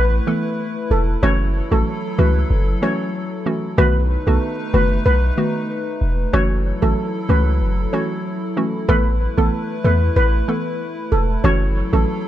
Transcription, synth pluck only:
0.27 E3 A3 B3 A4
1.23 E3 A3 C#4 F#4
1.71 E3 A3 C#4 F#4
2.18 E3 A3 C#4 F#4
2.82 E3 A3 C#4 F#4
3.46 E3 A3 C#4 F#4
3.78 D#3 A3 B3 F#4
4.27 D#3 A3 B3 F#4
4.74 D#3 A3 B3 F#4
5.37 D#3 A3 B3 F#4
6.33 E3 A3 C#4 F#4
6.82 E3 A3 C#4 F#4
7.29 E3 A3 C#4 F#4
7.93 E3 A3 C#4 F#4
8.57 E3 A3 C#4 F#4
8.89 E3 A3 B3 A4
9.37 E3 A3 B3 A4
9.84 E3 A3 B3 A4
10.48 E3 A3 B3 A4
11.44 E3 A3 C#4 F#4
11.93 E3 A3 C#4 F#4

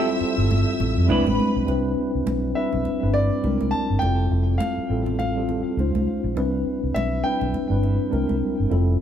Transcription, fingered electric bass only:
0.21 muted fingered electric bass stroke
0.38 G1
0.80 A1
0.97 F2
1.09 C2
1.27 A1
1.56 B1
1.68 C2
2.15 C2
2.26 B1
2.74 B1
2.87 muted fingered electric bass stroke
3.03 G1
3.44 C2
3.62 C2
3.90 G1
4.02 F1
4.31 F1
4.78 muted fingered electric bass stroke
4.90 A1
5.77 C#2
5.94 C2
6.24 A#1
6.36 C2
6.84 C2
6.96 B1
7.42 B1
7.53 muted fingered electric bass stroke
7.70 G1
8.13 C2
8.30 C2
8.60 G1
8.71 F1

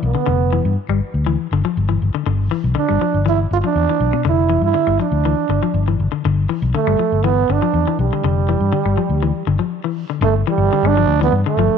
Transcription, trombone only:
0.05 B3
2.78 D4
3.29 E4
3.53 F4
3.66 D4
4.29 E4
4.65 E4
5.02 D4
6.76 A3
7.24 B3
7.52 D4
8.00 G3
10.24 A3
10.49 G3
10.88 D4
11.24 B3
11.48 A3

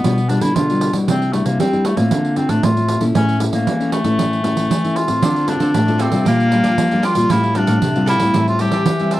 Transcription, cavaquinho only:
5.22 F4 A4 C5 D5
5.36 A4 C5 D5
5.47 F4 A4 C5 D5
5.60 F4 A4 C5 D5
5.86 A4 C5 D5
5.98 F4 A4 C5 D5
6.25 D4 A#4 D5 G5
6.51 D4 A#4 D5 G5
6.63 D4 A#4 D5 G5
6.91 A#4 D5 G5
7.03 D4 A#4 D5 G5
7.15 A#4 D5 G5
7.29 G4 A4 F5 A5
7.43 G4 F5 A5
7.54 G4 A4 F5 A5
7.67 G4 A4 F5 A5
7.95 G4 F5 A5
8.06 G4 A4 F5 A5
8.33 G4 C5 E5 A5
8.59 G4 C5 E5 A5
8.72 G4 C5 E5 A5
9.00 C5 E5 A5
9.11 G4 C5 E5 A5

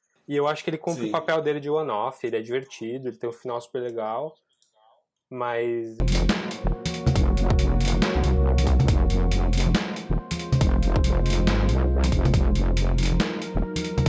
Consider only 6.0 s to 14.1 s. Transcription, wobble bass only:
Already playing: F1
6.64 D#1
7.16 F1
8.15 C2
8.24 C2
8.37 C2
8.88 F1
10.10 D#1
10.61 F1
11.48 G#1
11.69 C2
12.12 F1
12.34 F1
13.55 D#1

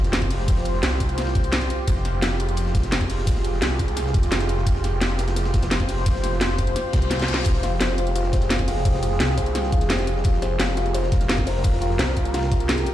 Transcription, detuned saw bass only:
Already playing: F1
0.48 F1
0.83 C2
1.88 F1
2.22 F1
2.75 F1
3.27 F1
3.62 C2
4.14 F1
4.67 F1
5.02 F1
5.54 F1
6.06 F1
6.41 F1
6.93 C2
7.46 F1
7.81 F1
8.33 F1
8.85 F1
9.20 C2
9.73 F1
10.25 F1
10.60 F1
11.12 F1
11.64 F1
11.99 C2

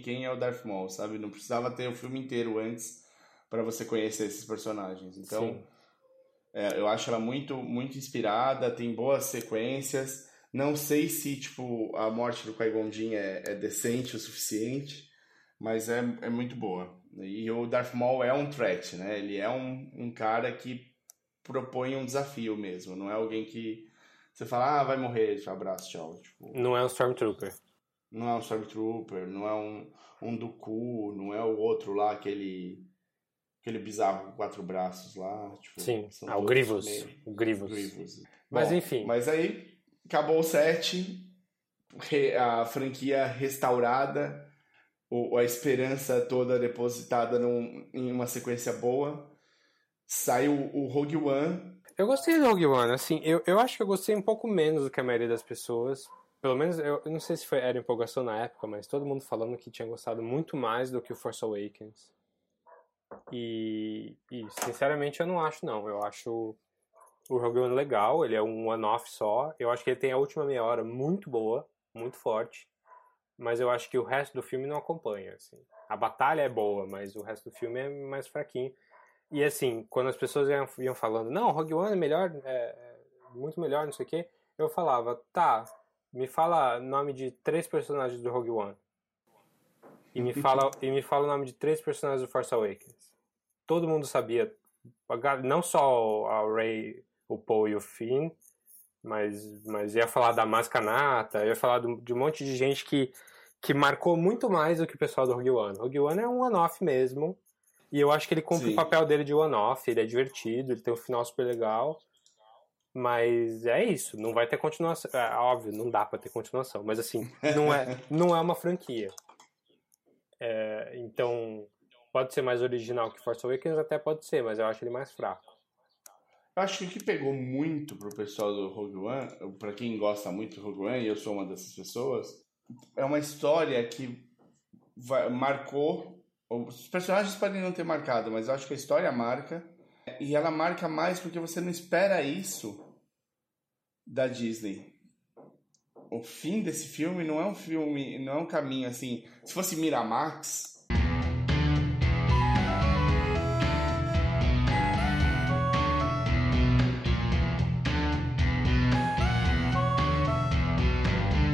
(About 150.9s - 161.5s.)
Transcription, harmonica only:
152.31 B5
152.44 G#5
152.59 F#5
152.70 E5
152.84 C#5
152.98 B4
153.10 G#4
153.37 E4
154.71 G#5
154.98 F#5
155.51 C#5
156.02 E5
158.94 G#5
159.20 F#5
159.75 C#5
160.27 E5

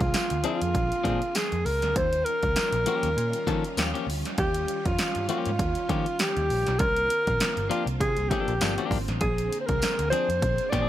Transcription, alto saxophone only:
0.01 F4
0.46 F4
1.36 G#4
1.66 A#4
1.96 C5
2.25 A#4
4.39 G4
4.86 F4
5.30 F4
6.21 G4
6.79 A#4
7.70 F4
8.00 G#4
8.29 G4
9.21 G#4
9.60 C5
9.66 A#4
10.10 C5
10.70 D5

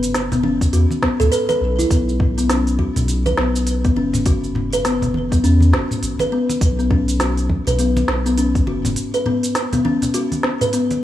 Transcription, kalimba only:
Already playing: B3
0.32 B3
0.43 C#4
0.73 F#4
1.02 B3
1.20 A4
1.32 B4
1.49 B4
1.79 E4
1.90 B3
2.38 B3
2.49 C#4
2.79 F#4
3.26 B4
3.38 B3
3.85 B3
3.97 C#4
4.26 F#4
4.73 B4
4.85 B3
5.32 B3
5.44 C#4
5.73 F#4
6.20 B4
6.32 B3
6.79 B3
6.91 C#4
7.20 F#4
7.67 B4
7.79 B3
8.26 B3
8.38 C#4
8.67 F#4
9.14 B4
9.26 B3
9.73 B3
9.85 C#4
10.14 F#4
10.61 B4
10.73 B3

